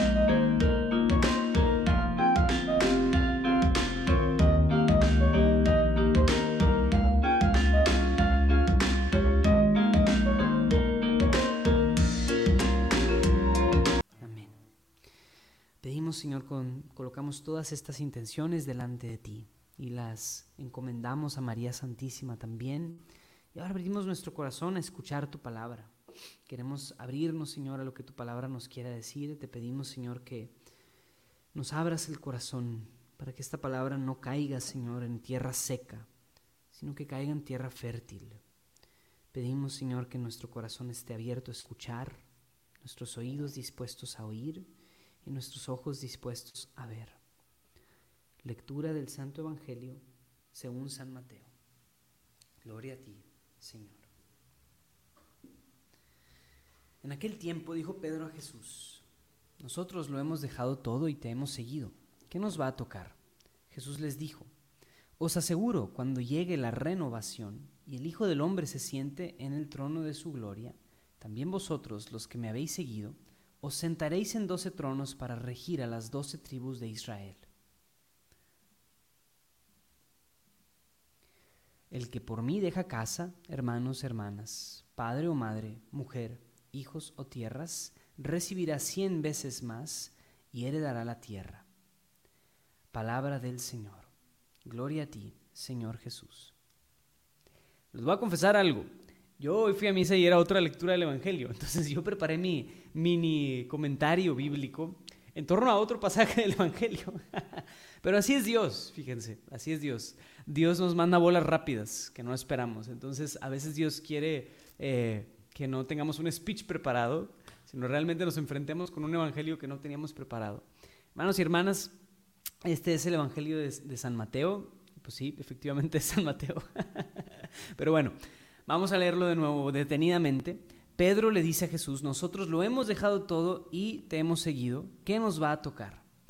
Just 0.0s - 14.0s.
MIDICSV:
0, 0, Header, 1, 7, 480
1, 0, Start_track
1, 0, Tempo, 631579
1, 1417, Time_signature, 4, 2, 24, 8
1, 10647, End_track
2, 0, Start_track
2, 0, Title_t, "Soft synth lead"
2, 0, Program_c, 0, 80
2, 113, Note_on_c, 0, 75, 76
2, 205, Note_off_c, 0, 75, 0
2, 219, Note_on_c, 0, 72, 82
2, 337, Note_off_c, 0, 72, 0
2, 458, Note_on_c, 0, 70, 89
2, 576, Note_off_c, 0, 70, 0
2, 834, Note_on_c, 0, 73, 82
2, 926, Note_off_c, 0, 73, 0
2, 937, Note_on_c, 0, 72, 92
2, 1056, Note_off_c, 0, 72, 0
2, 1176, Note_on_c, 0, 70, 80
2, 1295, Note_off_c, 0, 70, 0
2, 1417, Note_on_c, 0, 77, 101
2, 1536, Note_off_c, 0, 77, 0
2, 1658, Note_on_c, 0, 79, 86
2, 1776, Note_off_c, 0, 79, 0
2, 1791, Note_on_c, 0, 77, 87
2, 1884, Note_off_c, 0, 77, 0
2, 2030, Note_on_c, 0, 75, 79
2, 2124, Note_off_c, 0, 75, 0
2, 2135, Note_on_c, 0, 77, 84
2, 2255, Note_off_c, 0, 77, 0
2, 2377, Note_on_c, 0, 77, 93
2, 2495, Note_off_c, 0, 77, 0
2, 2618, Note_on_c, 0, 77, 82
2, 2736, Note_off_c, 0, 77, 0
2, 3098, Note_on_c, 0, 73, 78
2, 3216, Note_off_c, 0, 73, 0
2, 3337, Note_on_c, 0, 75, 98
2, 3455, Note_off_c, 0, 75, 0
2, 3578, Note_on_c, 0, 77, 84
2, 3696, Note_off_c, 0, 77, 0
2, 3713, Note_on_c, 0, 75, 83
2, 3806, Note_off_c, 0, 75, 0
2, 3952, Note_on_c, 0, 73, 79
2, 4045, Note_off_c, 0, 73, 0
2, 4059, Note_on_c, 0, 75, 83
2, 4176, Note_off_c, 0, 75, 0
2, 4299, Note_on_c, 0, 75, 90
2, 4417, Note_off_c, 0, 75, 0
2, 4674, Note_on_c, 0, 72, 85
2, 4766, Note_off_c, 0, 72, 0
2, 4777, Note_on_c, 0, 70, 92
2, 4895, Note_off_c, 0, 70, 0
2, 5019, Note_on_c, 0, 70, 78
2, 5137, Note_off_c, 0, 70, 0
2, 5259, Note_on_c, 0, 77, 101
2, 5376, Note_off_c, 0, 77, 0
2, 5497, Note_on_c, 0, 79, 87
2, 5616, Note_off_c, 0, 79, 0
2, 5633, Note_on_c, 0, 77, 85
2, 5725, Note_off_c, 0, 77, 0
2, 5873, Note_on_c, 0, 75, 82
2, 5965, Note_off_c, 0, 75, 0
2, 5978, Note_on_c, 0, 77, 82
2, 6096, Note_off_c, 0, 77, 0
2, 6219, Note_on_c, 0, 77, 99
2, 6337, Note_off_c, 0, 77, 0
2, 6457, Note_on_c, 0, 77, 79
2, 6576, Note_off_c, 0, 77, 0
2, 6938, Note_on_c, 0, 73, 79
2, 7056, Note_off_c, 0, 73, 0
2, 7178, Note_on_c, 0, 75, 98
2, 7296, Note_off_c, 0, 75, 0
2, 7418, Note_on_c, 0, 77, 87
2, 7536, Note_off_c, 0, 77, 0
2, 7553, Note_on_c, 0, 75, 83
2, 7645, Note_off_c, 0, 75, 0
2, 7793, Note_on_c, 0, 73, 77
2, 7885, Note_off_c, 0, 73, 0
2, 7898, Note_on_c, 0, 72, 88
2, 8016, Note_off_c, 0, 72, 0
2, 8140, Note_on_c, 0, 70, 89
2, 8257, Note_off_c, 0, 70, 0
2, 8513, Note_on_c, 0, 73, 80
2, 8605, Note_off_c, 0, 73, 0
2, 8618, Note_on_c, 0, 72, 86
2, 8736, Note_off_c, 0, 72, 0
2, 8858, Note_on_c, 0, 70, 81
2, 8976, Note_off_c, 0, 70, 0
2, 10647, End_track
3, 0, Start_track
3, 0, Title_t, "Ambient pad"
3, 0, Program_c, 1, 92
3, 9096, Note_on_c, 1, 65, 81
3, 9097, Note_on_c, 1, 73, 73
3, 9097, Note_on_c, 1, 82, 88
3, 10647, Note_off_c, 1, 65, 0
3, 10647, Note_off_c, 1, 73, 0
3, 10647, Note_off_c, 1, 82, 0
3, 10647, End_track
4, 0, Start_track
4, 0, Title_t, "Marimba"
4, 0, Program_c, 2, 12
4, 213, Note_on_c, 2, 58, 74
4, 217, Note_on_c, 2, 63, 70
4, 222, Note_on_c, 2, 68, 87
4, 322, Note_off_c, 2, 58, 0
4, 325, Note_off_c, 2, 63, 0
4, 327, Note_off_c, 2, 68, 0
4, 693, Note_on_c, 2, 58, 73
4, 698, Note_on_c, 2, 63, 69
4, 702, Note_on_c, 2, 65, 83
4, 803, Note_off_c, 2, 58, 0
4, 805, Note_off_c, 2, 63, 0
4, 807, Note_off_c, 2, 65, 0
4, 1173, Note_on_c, 2, 58, 71
4, 1178, Note_on_c, 2, 63, 69
4, 1182, Note_on_c, 2, 68, 83
4, 1283, Note_off_c, 2, 58, 0
4, 1285, Note_off_c, 2, 63, 0
4, 1287, Note_off_c, 2, 68, 0
4, 1653, Note_on_c, 2, 60, 72
4, 1658, Note_on_c, 2, 65, 67
4, 1662, Note_on_c, 2, 68, 80
4, 1762, Note_off_c, 2, 60, 0
4, 1765, Note_off_c, 2, 65, 0
4, 1767, Note_off_c, 2, 68, 0
4, 2133, Note_on_c, 2, 60, 76
4, 2137, Note_on_c, 2, 65, 72
4, 2142, Note_on_c, 2, 67, 84
4, 2243, Note_off_c, 2, 60, 0
4, 2245, Note_off_c, 2, 65, 0
4, 2247, Note_off_c, 2, 67, 0
4, 2613, Note_on_c, 2, 60, 76
4, 2617, Note_on_c, 2, 65, 67
4, 2621, Note_on_c, 2, 68, 83
4, 2723, Note_off_c, 2, 60, 0
4, 2725, Note_off_c, 2, 65, 0
4, 2727, Note_off_c, 2, 68, 0
4, 3093, Note_on_c, 2, 60, 75
4, 3097, Note_on_c, 2, 65, 67
4, 3101, Note_on_c, 2, 70, 83
4, 3202, Note_off_c, 2, 60, 0
4, 3205, Note_off_c, 2, 65, 0
4, 3207, Note_off_c, 2, 70, 0
4, 3573, Note_on_c, 2, 58, 74
4, 3577, Note_on_c, 2, 63, 67
4, 3581, Note_on_c, 2, 67, 78
4, 3683, Note_off_c, 2, 58, 0
4, 3685, Note_off_c, 2, 63, 0
4, 3687, Note_off_c, 2, 67, 0
4, 4053, Note_on_c, 2, 58, 77
4, 4058, Note_on_c, 2, 63, 71
4, 4062, Note_on_c, 2, 67, 85
4, 4163, Note_off_c, 2, 58, 0
4, 4165, Note_off_c, 2, 63, 0
4, 4167, Note_off_c, 2, 67, 0
4, 4533, Note_on_c, 2, 58, 77
4, 4538, Note_on_c, 2, 63, 72
4, 4542, Note_on_c, 2, 67, 87
4, 4643, Note_off_c, 2, 58, 0
4, 4645, Note_off_c, 2, 63, 0
4, 4647, Note_off_c, 2, 67, 0
4, 5013, Note_on_c, 2, 58, 70
4, 5018, Note_on_c, 2, 63, 69
4, 5022, Note_on_c, 2, 70, 82
4, 5123, Note_off_c, 2, 58, 0
4, 5125, Note_off_c, 2, 63, 0
4, 5127, Note_off_c, 2, 70, 0
4, 5493, Note_on_c, 2, 61, 73
4, 5497, Note_on_c, 2, 65, 68
4, 5501, Note_on_c, 2, 68, 79
4, 5602, Note_off_c, 2, 61, 0
4, 5604, Note_off_c, 2, 65, 0
4, 5607, Note_off_c, 2, 68, 0
4, 5972, Note_on_c, 2, 61, 77
4, 5976, Note_on_c, 2, 65, 70
4, 5981, Note_on_c, 2, 68, 83
4, 6082, Note_off_c, 2, 61, 0
4, 6084, Note_off_c, 2, 65, 0
4, 6087, Note_off_c, 2, 68, 0
4, 6452, Note_on_c, 2, 61, 77
4, 6456, Note_on_c, 2, 65, 68
4, 6461, Note_on_c, 2, 68, 85
4, 6562, Note_off_c, 2, 61, 0
4, 6564, Note_off_c, 2, 65, 0
4, 6567, Note_off_c, 2, 68, 0
4, 6933, Note_on_c, 2, 61, 75
4, 6938, Note_on_c, 2, 65, 67
4, 6942, Note_on_c, 2, 67, 83
4, 7042, Note_off_c, 2, 61, 0
4, 7045, Note_off_c, 2, 65, 0
4, 7047, Note_off_c, 2, 67, 0
4, 7411, Note_on_c, 2, 58, 74
4, 7416, Note_on_c, 2, 63, 70
4, 7421, Note_on_c, 2, 68, 77
4, 7522, Note_off_c, 2, 58, 0
4, 7524, Note_off_c, 2, 63, 0
4, 7527, Note_off_c, 2, 68, 0
4, 7893, Note_on_c, 2, 58, 74
4, 7897, Note_on_c, 2, 63, 72
4, 7901, Note_on_c, 2, 68, 82
4, 8003, Note_off_c, 2, 58, 0
4, 8004, Note_off_c, 2, 63, 0
4, 8007, Note_off_c, 2, 68, 0
4, 8372, Note_on_c, 2, 58, 71
4, 8377, Note_on_c, 2, 63, 65
4, 8381, Note_on_c, 2, 70, 78
4, 8482, Note_off_c, 2, 58, 0
4, 8484, Note_off_c, 2, 63, 0
4, 8487, Note_off_c, 2, 70, 0
4, 8852, Note_on_c, 2, 58, 73
4, 8857, Note_on_c, 2, 63, 67
4, 8861, Note_on_c, 2, 68, 81
4, 8962, Note_off_c, 2, 58, 0
4, 8965, Note_off_c, 2, 63, 0
4, 8967, Note_off_c, 2, 68, 0
4, 9332, Note_on_c, 2, 61, 87
4, 9336, Note_on_c, 2, 65, 81
4, 9341, Note_on_c, 2, 70, 96
4, 9442, Note_off_c, 2, 61, 0
4, 9444, Note_off_c, 2, 65, 0
4, 9447, Note_off_c, 2, 70, 0
4, 9813, Note_on_c, 2, 65, 90
4, 9821, Note_on_c, 2, 67, 99
4, 9869, Note_off_c, 2, 65, 0
4, 9873, Note_off_c, 2, 67, 0
4, 9947, Note_on_c, 2, 61, 80
4, 9952, Note_on_c, 2, 65, 72
4, 9956, Note_on_c, 2, 70, 84
4, 10034, Note_off_c, 2, 61, 0
4, 10036, Note_off_c, 2, 65, 0
4, 10038, Note_off_c, 2, 70, 0
4, 10293, Note_on_c, 2, 65, 93
4, 10301, Note_on_c, 2, 72, 102
4, 10349, Note_off_c, 2, 65, 0
4, 10353, Note_off_c, 2, 72, 0
4, 10427, Note_on_c, 2, 61, 80
4, 10431, Note_on_c, 2, 65, 77
4, 10436, Note_on_c, 2, 70, 92
4, 10514, Note_off_c, 2, 61, 0
4, 10516, Note_off_c, 2, 65, 0
4, 10518, Note_off_c, 2, 70, 0
4, 10647, End_track
5, 0, Start_track
5, 0, Title_t, "Clean electric guitar"
5, 0, Program_c, 3, 27
5, 0, Note_on_c, 3, 56, 84
5, 0, Note_on_c, 3, 58, 64
5, 0, Note_on_c, 3, 63, 66
5, 209, Note_off_c, 3, 58, 0
5, 218, Note_on_c, 3, 58, 64
5, 449, Note_off_c, 3, 63, 0
5, 458, Note_on_c, 3, 63, 64
5, 689, Note_off_c, 3, 58, 0
5, 699, Note_on_c, 3, 58, 58
5, 929, Note_off_c, 3, 63, 0
5, 939, Note_on_c, 3, 63, 60
5, 1170, Note_off_c, 3, 58, 0
5, 1179, Note_on_c, 3, 58, 63
5, 1416, Note_off_c, 3, 56, 0
5, 1419, Note_on_c, 3, 53, 85
5, 1472, Note_off_c, 3, 58, 0
5, 1472, Note_off_c, 3, 63, 0
5, 1659, Note_on_c, 3, 60, 61
5, 1899, Note_on_c, 3, 65, 64
5, 2130, Note_off_c, 3, 60, 0
5, 2139, Note_on_c, 3, 60, 68
5, 2371, Note_off_c, 3, 65, 0
5, 2380, Note_on_c, 3, 65, 64
5, 2610, Note_off_c, 3, 60, 0
5, 2619, Note_on_c, 3, 60, 61
5, 2850, Note_off_c, 3, 65, 0
5, 2859, Note_on_c, 3, 65, 58
5, 3089, Note_off_c, 3, 60, 0
5, 3099, Note_on_c, 3, 60, 63
5, 3337, Note_on_c, 3, 51, 85
5, 3338, Note_off_c, 3, 53, 0
5, 3392, Note_off_c, 3, 60, 0
5, 3392, Note_off_c, 3, 65, 0
5, 3578, Note_on_c, 3, 58, 63
5, 3817, Note_on_c, 3, 63, 65
5, 4048, Note_off_c, 3, 58, 0
5, 4057, Note_on_c, 3, 58, 65
5, 4289, Note_off_c, 3, 63, 0
5, 4298, Note_on_c, 3, 63, 66
5, 4529, Note_off_c, 3, 58, 0
5, 4538, Note_on_c, 3, 58, 60
5, 4769, Note_off_c, 3, 63, 0
5, 4778, Note_on_c, 3, 63, 59
5, 5009, Note_off_c, 3, 58, 0
5, 5019, Note_on_c, 3, 58, 65
5, 5257, Note_off_c, 3, 51, 0
5, 5312, Note_off_c, 3, 58, 0
5, 5312, Note_off_c, 3, 63, 0
5, 5498, Note_on_c, 3, 61, 62
5, 5738, Note_on_c, 3, 65, 64
5, 5969, Note_off_c, 3, 61, 0
5, 5978, Note_on_c, 3, 61, 65
5, 6210, Note_off_c, 3, 65, 0
5, 6219, Note_on_c, 3, 65, 64
5, 6449, Note_off_c, 3, 61, 0
5, 6458, Note_on_c, 3, 61, 62
5, 6689, Note_off_c, 3, 65, 0
5, 6698, Note_on_c, 3, 65, 60
5, 6929, Note_off_c, 3, 61, 0
5, 6938, Note_on_c, 3, 61, 63
5, 7178, Note_on_c, 3, 56, 83
5, 7231, Note_off_c, 3, 61, 0
5, 7231, Note_off_c, 3, 65, 0
5, 7419, Note_on_c, 3, 58, 63
5, 7658, Note_on_c, 3, 63, 64
5, 7896, Note_off_c, 3, 58, 0
5, 7899, Note_on_c, 3, 58, 63
5, 8129, Note_off_c, 3, 63, 0
5, 8139, Note_on_c, 3, 63, 62
5, 8376, Note_off_c, 3, 58, 0
5, 8379, Note_on_c, 3, 58, 61
5, 8609, Note_off_c, 3, 63, 0
5, 8618, Note_on_c, 3, 63, 61
5, 8855, Note_off_c, 3, 58, 0
5, 8858, Note_on_c, 3, 58, 64
5, 9098, Note_off_c, 3, 56, 0
5, 9098, Note_on_c, 3, 46, 81
5, 9151, Note_off_c, 3, 63, 0
5, 9338, Note_on_c, 3, 61, 63
5, 9577, Note_on_c, 3, 65, 69
5, 9808, Note_off_c, 3, 61, 0
5, 9817, Note_on_c, 3, 61, 66
5, 10057, Note_on_c, 3, 53, 73
5, 10288, Note_off_c, 3, 65, 0
5, 10297, Note_on_c, 3, 65, 70
5, 10527, Note_off_c, 3, 61, 0
5, 10536, Note_on_c, 3, 61, 63
5, 10647, Note_off_c, 3, 46, 0
5, 10647, Note_off_c, 3, 53, 0
5, 10647, Note_off_c, 3, 58, 0
5, 10647, Note_off_c, 3, 61, 0
5, 10647, Note_off_c, 3, 65, 0
5, 10647, End_track
6, 0, Start_track
6, 0, Title_t, "Analog synth bass"
6, 0, Program_c, 4, 38
6, 0, Note_on_c, 4, 34, 95
6, 167, Note_off_c, 4, 34, 0
6, 217, Note_on_c, 4, 32, 91
6, 422, Note_off_c, 4, 32, 0
6, 459, Note_on_c, 4, 31, 101
6, 778, Note_off_c, 4, 31, 0
6, 833, Note_on_c, 4, 32, 98
6, 922, Note_off_c, 4, 32, 0
6, 1176, Note_on_c, 4, 31, 88
6, 1382, Note_off_c, 4, 31, 0
6, 1418, Note_on_c, 4, 29, 116
6, 1622, Note_off_c, 4, 29, 0
6, 1792, Note_on_c, 4, 31, 88
6, 2087, Note_off_c, 4, 31, 0
6, 2137, Note_on_c, 4, 29, 87
6, 2342, Note_off_c, 4, 29, 0
6, 2379, Note_on_c, 4, 31, 99
6, 2698, Note_off_c, 4, 31, 0
6, 2753, Note_on_c, 4, 29, 90
6, 3048, Note_off_c, 4, 29, 0
6, 3096, Note_on_c, 4, 32, 99
6, 3301, Note_off_c, 4, 32, 0
6, 3338, Note_on_c, 4, 39, 108
6, 3543, Note_off_c, 4, 39, 0
6, 3712, Note_on_c, 4, 37, 90
6, 4007, Note_off_c, 4, 37, 0
6, 4058, Note_on_c, 4, 36, 92
6, 4299, Note_on_c, 4, 34, 99
6, 4310, Note_off_c, 4, 36, 0
6, 4618, Note_off_c, 4, 34, 0
6, 4673, Note_on_c, 4, 39, 82
6, 4763, Note_off_c, 4, 39, 0
6, 5016, Note_on_c, 4, 36, 95
6, 5221, Note_off_c, 4, 36, 0
6, 5258, Note_on_c, 4, 37, 115
6, 5462, Note_off_c, 4, 37, 0
6, 5632, Note_on_c, 4, 37, 92
6, 5927, Note_off_c, 4, 37, 0
6, 5978, Note_on_c, 4, 36, 87
6, 6182, Note_off_c, 4, 36, 0
6, 6219, Note_on_c, 4, 37, 95
6, 6538, Note_off_c, 4, 37, 0
6, 6593, Note_on_c, 4, 36, 87
6, 6887, Note_off_c, 4, 36, 0
6, 6935, Note_on_c, 4, 37, 99
6, 7141, Note_off_c, 4, 37, 0
6, 7178, Note_on_c, 4, 32, 115
6, 7382, Note_off_c, 4, 32, 0
6, 7552, Note_on_c, 4, 34, 87
6, 7847, Note_off_c, 4, 34, 0
6, 7897, Note_on_c, 4, 32, 91
6, 8102, Note_off_c, 4, 32, 0
6, 8139, Note_on_c, 4, 31, 102
6, 8458, Note_off_c, 4, 31, 0
6, 8512, Note_on_c, 4, 32, 93
6, 8602, Note_off_c, 4, 32, 0
6, 8855, Note_on_c, 4, 32, 94
6, 9061, Note_off_c, 4, 32, 0
6, 9097, Note_on_c, 4, 34, 107
6, 9302, Note_off_c, 4, 34, 0
6, 9470, Note_on_c, 4, 36, 96
6, 9766, Note_off_c, 4, 36, 0
6, 9817, Note_on_c, 4, 34, 88
6, 10022, Note_off_c, 4, 34, 0
6, 10058, Note_on_c, 4, 36, 97
6, 10378, Note_off_c, 4, 36, 0
6, 10432, Note_on_c, 4, 34, 88
6, 10647, Note_off_c, 4, 34, 0
6, 10647, End_track
7, 0, Start_track
7, 0, Title_t, "Drums"
7, 459, Note_on_c, 9, 36, 85
7, 535, Note_off_c, 9, 36, 0
7, 833, Note_on_c, 9, 36, 81
7, 909, Note_off_c, 9, 36, 0
7, 938, Note_on_c, 9, 37, 79
7, 938, Note_on_c, 9, 38, 102
7, 1014, Note_off_c, 9, 37, 0
7, 1014, Note_off_c, 9, 38, 0
7, 1176, Note_on_c, 9, 36, 98
7, 1252, Note_off_c, 9, 36, 0
7, 1418, Note_on_c, 9, 36, 110
7, 1494, Note_off_c, 9, 36, 0
7, 1792, Note_on_c, 9, 36, 92
7, 1868, Note_off_c, 9, 36, 0
7, 1898, Note_on_c, 9, 37, 62
7, 1898, Note_on_c, 9, 38, 64
7, 1974, Note_off_c, 9, 37, 0
7, 1974, Note_off_c, 9, 38, 0
7, 2139, Note_on_c, 9, 38, 117
7, 2215, Note_off_c, 9, 38, 0
7, 2379, Note_on_c, 9, 36, 92
7, 2455, Note_off_c, 9, 36, 0
7, 2753, Note_on_c, 9, 36, 82
7, 2829, Note_off_c, 9, 36, 0
7, 2857, Note_on_c, 9, 38, 101
7, 2933, Note_off_c, 9, 38, 0
7, 3096, Note_on_c, 9, 36, 102
7, 3172, Note_off_c, 9, 36, 0
7, 3338, Note_on_c, 9, 36, 108
7, 3414, Note_off_c, 9, 36, 0
7, 3712, Note_on_c, 9, 36, 95
7, 3788, Note_off_c, 9, 36, 0
7, 3818, Note_on_c, 9, 37, 67
7, 3818, Note_on_c, 9, 38, 65
7, 3894, Note_off_c, 9, 37, 0
7, 3894, Note_off_c, 9, 38, 0
7, 4299, Note_on_c, 9, 36, 88
7, 4375, Note_off_c, 9, 36, 0
7, 4673, Note_on_c, 9, 36, 85
7, 4749, Note_off_c, 9, 36, 0
7, 4778, Note_on_c, 9, 38, 97
7, 4854, Note_off_c, 9, 38, 0
7, 5016, Note_on_c, 9, 36, 100
7, 5092, Note_off_c, 9, 36, 0
7, 5258, Note_on_c, 9, 36, 114
7, 5334, Note_off_c, 9, 36, 0
7, 5632, Note_on_c, 9, 36, 94
7, 5708, Note_off_c, 9, 36, 0
7, 5739, Note_on_c, 9, 37, 65
7, 5739, Note_on_c, 9, 38, 65
7, 5815, Note_off_c, 9, 37, 0
7, 5815, Note_off_c, 9, 38, 0
7, 5980, Note_on_c, 9, 38, 120
7, 6056, Note_off_c, 9, 38, 0
7, 6219, Note_on_c, 9, 36, 88
7, 6295, Note_off_c, 9, 36, 0
7, 6593, Note_on_c, 9, 36, 86
7, 6669, Note_off_c, 9, 36, 0
7, 6697, Note_on_c, 9, 38, 101
7, 6773, Note_off_c, 9, 38, 0
7, 6936, Note_on_c, 9, 36, 97
7, 7012, Note_off_c, 9, 36, 0
7, 7178, Note_on_c, 9, 36, 112
7, 7254, Note_off_c, 9, 36, 0
7, 7551, Note_on_c, 9, 36, 93
7, 7627, Note_off_c, 9, 36, 0
7, 7657, Note_on_c, 9, 38, 64
7, 7733, Note_off_c, 9, 38, 0
7, 8138, Note_on_c, 9, 36, 90
7, 8214, Note_off_c, 9, 36, 0
7, 8512, Note_on_c, 9, 36, 83
7, 8588, Note_off_c, 9, 36, 0
7, 8617, Note_on_c, 9, 37, 78
7, 8617, Note_on_c, 9, 38, 97
7, 8693, Note_off_c, 9, 37, 0
7, 8693, Note_off_c, 9, 38, 0
7, 8855, Note_on_c, 9, 36, 94
7, 8931, Note_off_c, 9, 36, 0
7, 9096, Note_on_c, 9, 42, 73
7, 9096, Note_on_c, 9, 49, 98
7, 9097, Note_on_c, 9, 36, 110
7, 9172, Note_off_c, 9, 42, 0
7, 9172, Note_off_c, 9, 49, 0
7, 9173, Note_off_c, 9, 36, 0
7, 9335, Note_on_c, 9, 42, 52
7, 9411, Note_off_c, 9, 42, 0
7, 9471, Note_on_c, 9, 36, 95
7, 9547, Note_off_c, 9, 36, 0
7, 9577, Note_on_c, 9, 37, 68
7, 9577, Note_on_c, 9, 38, 65
7, 9577, Note_on_c, 9, 42, 78
7, 9653, Note_off_c, 9, 37, 0
7, 9653, Note_off_c, 9, 38, 0
7, 9653, Note_off_c, 9, 42, 0
7, 9817, Note_on_c, 9, 42, 61
7, 9818, Note_on_c, 9, 38, 125
7, 9893, Note_off_c, 9, 42, 0
7, 9894, Note_off_c, 9, 38, 0
7, 10058, Note_on_c, 9, 36, 93
7, 10058, Note_on_c, 9, 42, 74
7, 10134, Note_off_c, 9, 36, 0
7, 10134, Note_off_c, 9, 42, 0
7, 10298, Note_on_c, 9, 42, 54
7, 10374, Note_off_c, 9, 42, 0
7, 10432, Note_on_c, 9, 36, 80
7, 10508, Note_off_c, 9, 36, 0
7, 10536, Note_on_c, 9, 42, 69
7, 10537, Note_on_c, 9, 38, 102
7, 10612, Note_off_c, 9, 42, 0
7, 10613, Note_off_c, 9, 38, 0
7, 10647, End_track
0, 0, End_of_file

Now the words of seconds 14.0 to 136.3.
Amén. Pedimos, Señor, con, colocamos todas estas intenciones delante de ti y las encomendamos a María Santísima también. Y ahora abrimos nuestro corazón a escuchar tu palabra. Queremos abrirnos, Señor, a lo que tu palabra nos quiera decir. Te pedimos, Señor, que nos abras el corazón para que esta palabra no caiga, Señor, en tierra seca, sino que caiga en tierra fértil. Pedimos, Señor, que nuestro corazón esté abierto a escuchar, nuestros oídos dispuestos a oír y nuestros ojos dispuestos a ver. Lectura del Santo Evangelio según San Mateo. Gloria a ti, Señor. En aquel tiempo dijo Pedro a Jesús, nosotros lo hemos dejado todo y te hemos seguido. ¿Qué nos va a tocar? Jesús les dijo, os aseguro, cuando llegue la renovación y el Hijo del Hombre se siente en el trono de su gloria, también vosotros, los que me habéis seguido, os sentaréis en doce tronos para regir a las doce tribus de Israel. El que por mí deja casa, hermanos, hermanas, padre o madre, mujer, hijos o tierras, recibirá cien veces más y heredará la tierra. Palabra del Señor. Gloria a ti, Señor Jesús. Les voy a confesar algo. Yo hoy fui a misa y era otra lectura del Evangelio. Entonces yo preparé mi mini comentario bíblico en torno a otro pasaje del Evangelio. Pero así es Dios, fíjense, así es Dios. Dios nos manda bolas rápidas que no esperamos. Entonces a veces Dios quiere eh, que no tengamos un speech preparado, sino realmente nos enfrentemos con un Evangelio que no teníamos preparado. Hermanos y hermanas, este es el Evangelio de, de San Mateo. Pues sí, efectivamente es San Mateo. Pero bueno. Vamos a leerlo de nuevo detenidamente. Pedro le dice a Jesús, nosotros lo hemos dejado todo y te hemos seguido, ¿qué nos va a tocar?